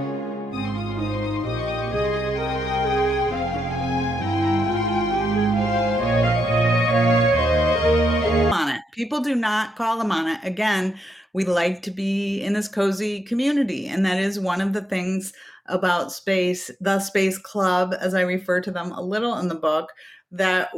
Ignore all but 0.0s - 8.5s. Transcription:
Already playing: cello section C#3, viola section G#3 C#4, violin section F4 G#4
0.52 double bass section G#1, cello section G#2, viola section C4, violin section D#6
0.65 violin section C6
0.76 viola section F4, violin section D#6
0.88 violin section C6
0.99 viola section D#4, violin section C5 D#6
1.13 violin section C6
1.23 violin section D#6
1.35 violin section C6
1.45 double bass section A#1, cello section A#2, viola section G4, violin section D#5 D#6
1.57 violin section C#6
1.69 violin section D#6
1.81 violin section C#6
1.91 double bass section C2, cello section C3, viola section G#4, violin section D#5 D#6
2.04 violin section C6
2.16 violin section D#6
2.28 violin section C6
2.38 viola section A#4, violin section G5 D#6
2.52 violin section C6
2.64 violin section D#6
2.76 violin section C6
2.85 viola section G#4, violin section D#6
2.98 violin section C6
3.09 violin section D#6
3.20 violin section C6
3.30 double bass section F1, cello section F2, viola section C4, violin section F5
3.42 violin section G#5
3.53 viola section C#4, violin section F5
3.65 violin section G#5
3.74 viola section C4, violin section F5 G#5
3.88 violin section G#5
3.99 violin section F5
4.10 violin section G#5
4.20 double bass section G1, cello section G2, viola section E4, violin section G5 A#5
4.33 violin section C6
4.43 violin section A#5
4.54 violin section C6
4.65 double bass section G#1, cello section G#2, viola section F4, violin section G#5
4.76 violin section C6
4.87 violin section G#5
4.99 violin section C6
5.12 viola section G4, violin section G#5
5.22 violin section C6
5.33 viola section G#4, violin section G#5
5.44 violin section C6
5.54 viola section C5, violin section F5 G#5
5.67 violin section C6
5.78 violin section G#5
5.90 violin section C6
6.00 double bass section A#1, cello section A#2, viola section C#5, violin section D#5
6.24 viola section F5, violin section C#6
6.44 double bass section A#1, cello section A#2, violin section C#5, viola section D#5
6.68 violin section C#6
6.90 double bass section A#1, cello section A#2, viola section C#5, violin section F5
7.13 violin section C#6
7.35 double bass section D#2, cello section D#2, viola section C5, violin section D#5 C#6
7.58 violin section C#6
7.80 double bass section D#2, cello section D#2, viola section A#4
8.04 violin section C#6
8.26 double bass section D#2, cello section D#2, viola section G#4, violin section F5

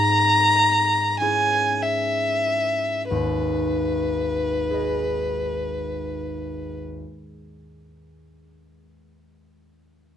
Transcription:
Already playing: harp G#2 G#4, violin A#5
1.20 harp C#4 E4 G#4, violin G#5
1.83 violin E5
3.08 harp G#1 D#2, violin B4
4.70 harp G#4 B4 D#5

